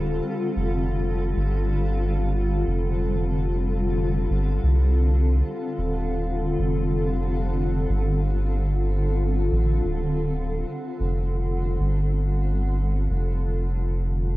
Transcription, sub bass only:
0.00 0.20 D1 loud
0.56 1.34 F1 medium
1.36 2.64 G1 medium
2.67 4.27 F1 loud
4.30 4.59 G1 medium
4.63 5.42 C2 loud
5.78 6.55 D#1 medium
6.59 7.86 F1 medium
7.89 9.49 G1 loud
9.52 9.81 A1 medium
9.84 10.64 D1 loud
11.00 11.77 F1 medium
11.80 13.07 G1 medium
13.10 14.37 F1 loud

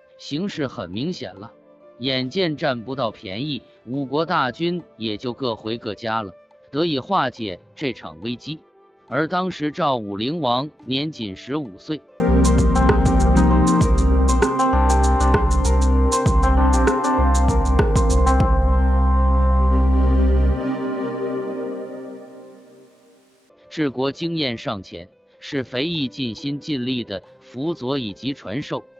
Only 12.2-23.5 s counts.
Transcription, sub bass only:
12.28 12.69 C2 medium
12.75 13.15 C2 medium
13.20 13.61 C2 loud
13.81 14.29 C2 loud
14.28 14.39 A#1 medium
14.73 15.14 C2 medium
15.20 15.60 C2 medium
15.65 16.06 C2 loud
16.26 16.75 C2 medium
16.74 16.84 A#1 medium
17.18 17.60 C2 medium
17.65 17.76 C2 loud
18.10 18.40 C2 medium
18.40 20.50 C2 medium

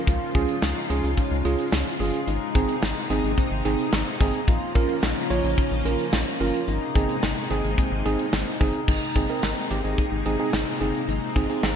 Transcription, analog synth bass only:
0.07 0.18 C#2 loud
0.35 0.46 C#2 loud
0.62 0.73 C#2 loud
0.90 1.01 C#2 loud
1.04 1.15 C#2 loud
1.31 1.42 C#2 loud
1.45 1.56 C#2 loud
1.72 1.83 C#2 loud
2.00 2.11 G1 loud
2.28 2.39 G#1 loud
2.55 2.66 G#1 loud
2.83 2.94 G#1 loud
3.10 3.21 G#1 loud
3.24 3.35 G#1 loud
3.52 3.62 G#1 medium
3.65 3.76 G#1 loud
3.93 4.04 G#1 loud
4.21 4.31 G#1 loud
4.48 4.59 A#1 loud
4.75 4.86 A#1 loud
5.03 5.14 A#1 loud
5.30 5.41 A#1 loud
5.44 5.55 A#1 loud
5.72 5.83 A#1 loud
5.85 5.96 A#1 loud
6.13 6.24 A#1 loud
6.41 6.51 G1 medium
6.68 6.79 G#1 loud
6.96 7.06 G#1 medium
7.23 7.34 G#1 loud
7.51 7.61 G#1 loud
7.64 7.75 G#1 loud
7.92 8.03 G#1 loud
8.06 8.17 G#1 loud
8.33 8.44 G#1 loud
8.61 8.72 G1 medium
8.88 8.99 G#1 loud
9.16 9.27 G#1 loud
9.43 9.54 G#1 loud
9.71 9.82 G#1 medium
9.84 9.95 G#1 loud
10.12 10.23 G#1 medium
10.26 10.37 G#1 loud
10.53 10.64 G#1 loud
10.81 10.92 G1 medium
11.08 11.19 G#1 loud
11.36 11.47 G#1 loud
11.63 11.74 G#1 loud

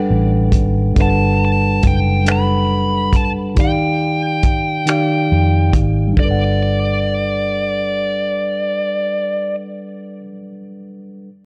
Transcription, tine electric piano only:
0.00 0.94 G3 medium
0.00 0.96 D4 medium
0.00 0.97 A4 medium
0.00 0.99 B4 medium
0.00 1.01 F#5 medium
0.00 3.58 G5 medium
0.94 1.87 G3 medium
0.94 1.87 D4 medium
0.94 1.88 A4 medium
0.99 1.89 B4 medium
0.99 1.90 F#5 medium
2.24 3.17 G3 medium
2.24 3.18 D4 soft
2.24 3.18 A4 soft
2.29 3.19 B4 medium
2.29 3.20 F#5 medium
3.55 4.47 D#3 medium
3.55 4.48 D#4 medium
3.55 4.49 G4 medium
3.59 4.49 D5 medium
3.59 4.50 F5 medium
4.86 5.78 D#3 medium
4.86 5.79 D#4 medium
4.86 5.79 G4 medium
4.90 5.80 D5 medium
4.90 5.81 F5 medium
6.07 10.19 G3 medium
6.13 10.22 D4 medium
6.19 10.25 A4 medium
6.25 10.28 B4 medium
6.31 10.31 F#5 medium

